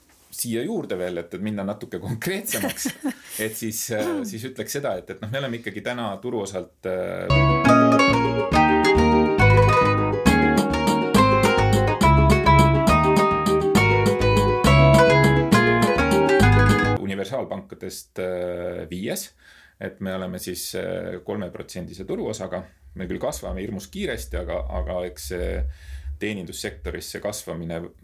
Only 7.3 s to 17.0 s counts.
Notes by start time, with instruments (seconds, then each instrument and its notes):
Already playing: upright bass C#2, nylon-string guitar G#3, mandolin E4 C#5
7.35 nylon-string guitar B3 C#4 E4
7.49 nylon-string guitar B3 C#4 E4
7.64 upright bass A#1, nylon-string guitar A#3, mandolin C#4
7.68 mandolin D#5
7.81 nylon-string guitar G#4 A#4 C#5
7.92 nylon-string guitar G#4 A#4, mandolin D#5
7.96 nylon-string guitar C#5, mandolin C#5
8.08 upright bass A#1, nylon-string guitar A#3
8.13 mandolin A#4
8.24 nylon-string guitar G#4 A#4 C#5
8.38 nylon-string guitar G#4 A#4 C#5
8.52 upright bass D#2, nylon-string guitar D#3, mandolin D#4 G4
8.68 nylon-string guitar C#4 D#4 G4
8.83 nylon-string guitar C#4 D#4 G4, mandolin G#4
8.95 upright bass D#2, nylon-string guitar A#3, mandolin A#4
9.11 nylon-string guitar C#4 D#4 G4
9.25 nylon-string guitar C#4 D#4 G4
9.38 upright bass G#1, nylon-string guitar G#3, mandolin F#4 B4
9.50 nylon-string guitar F#4 G#4, mandolin B4
9.54 nylon-string guitar B4, mandolin B4
9.62 mandolin B4
9.67 mandolin D#4, nylon-string guitar F#4 G#4 B4
9.73 mandolin B4
9.77 mandolin B4
9.81 upright bass G#1, nylon-string guitar D#3
9.85 mandolin B4
9.97 nylon-string guitar F#4 G#4 B4
10.12 nylon-string guitar F#4 G#4 B4
10.25 upright bass D#2, nylon-string guitar D#3, mandolin C#4 G#4, riq
10.41 nylon-string guitar D#4 F#4 A#4
10.55 nylon-string guitar D#4 F#4 A#4, riq
10.70 upright bass D#2, nylon-string guitar A#3, mandolin A#4
10.86 nylon-string guitar D#4 F#4 A#4, riq
11.01 nylon-string guitar D#4 F#4 A#4
11.14 upright bass G#1, nylon-string guitar G#3, mandolin C4 C5, riq
11.31 nylon-string guitar F#4 G#4 C5
11.43 nylon-string guitar F#4 G#4 C5, mandolin A#4, riq
11.57 upright bass G#1, nylon-string guitar D#3, mandolin F#4
11.73 nylon-string guitar F#4 G#4 C5, riq
11.87 mandolin D#4, nylon-string guitar F#4 G#4 C5
12.01 upright bass C#2, nylon-string guitar C#3, mandolin E4, riq
12.17 nylon-string guitar C#4 E4 G#4
12.30 nylon-string guitar C#4 E4 G#4, mandolin F#4, riq
12.44 upright bass C#2, nylon-string guitar G#3, mandolin E4
12.59 nylon-string guitar C#4 E4 G#4, riq
12.74 nylon-string guitar C#4 E4 G#4
12.87 upright bass D#2, nylon-string guitar D#3, mandolin D#4, riq
13.03 nylon-string guitar C#4 D#4 G4, riq
13.16 nylon-string guitar C#4 D#4 G4, mandolin D#4, riq
13.31 upright bass D#2, nylon-string guitar A#3
13.46 nylon-string guitar C#4 D#4 G4, riq
13.60 nylon-string guitar C#4 D#4 G4, riq
13.75 upright bass G#1, nylon-string guitar G#3, mandolin F#4 A#4, riq
13.90 nylon-string guitar F#4 G#4 B4
14.06 nylon-string guitar F#4 G#4 B4, riq
14.19 upright bass G#1, nylon-string guitar D#3, mandolin B4
14.35 nylon-string guitar F#4 G#4 B4, riq
14.48 nylon-string guitar F#4 G#4 B4
14.64 upright bass C#2, nylon-string guitar C#3, mandolin E4 C#5, riq
14.78 nylon-string guitar B3 C#4 E4
14.93 nylon-string guitar B3 C#4 E4, riq
14.98 mandolin B4
15.06 upright bass C#2, nylon-string guitar G#3, mandolin G#4
15.22 nylon-string guitar B3 C#4 E4, riq
15.36 nylon-string guitar B3 C#4 E4
15.51 upright bass A#1, nylon-string guitar A#3, mandolin F4 G#4, riq
15.66 nylon-string guitar G#4 A#4 D5
15.80 nylon-string guitar G#4 A#4 D5, riq
15.87 mandolin B4
15.95 upright bass D#2, nylon-string guitar D#3, mandolin C#4
16.00 mandolin A#4
16.11 nylon-string guitar C#4 D#4 G4, riq
16.26 nylon-string guitar C#4 D#4 G4, mandolin G4
16.40 upright bass G#1, nylon-string guitar G#3, mandolin B3 G#4, riq
16.52 nylon-string guitar D#4, mandolin G#4
16.56 nylon-string guitar G#4 B4, mandolin G#4
16.66 mandolin G#4, riq
16.71 nylon-string guitar D#4 G#4 B4, mandolin G#4
16.78 mandolin G#4
16.83 upright bass G#1, nylon-string guitar D#3, mandolin G#4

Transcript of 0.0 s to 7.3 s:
siia juurde veel, et, et minna natuke konkreetsemaks, et siis, äh, siis ütleks seda, et, et noh, me oleme ikkagi täna turuosalt äh,